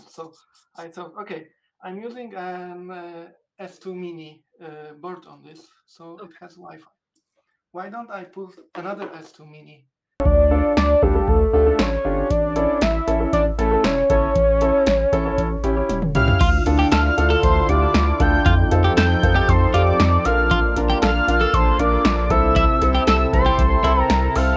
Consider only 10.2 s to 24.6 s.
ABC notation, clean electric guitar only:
X:1
M:4/4
L:1/16
Q:1/4=117
K:Aphr
V:1 name="Clean electric guitar"
z16 | z16 | z16 | [K:Dm] F z2 G A z2 A3 z6 |
F z2 G A z2 G2 z F z4 z | F z2 G A z2 A3 z6 | E z2 G A z2 G2 z E z4 z |]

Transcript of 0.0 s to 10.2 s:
So I thought, okay, I'm using an uh, S2 Mini uh, board on this, so it has Wi-Fi. Why don't I put another S2 Mini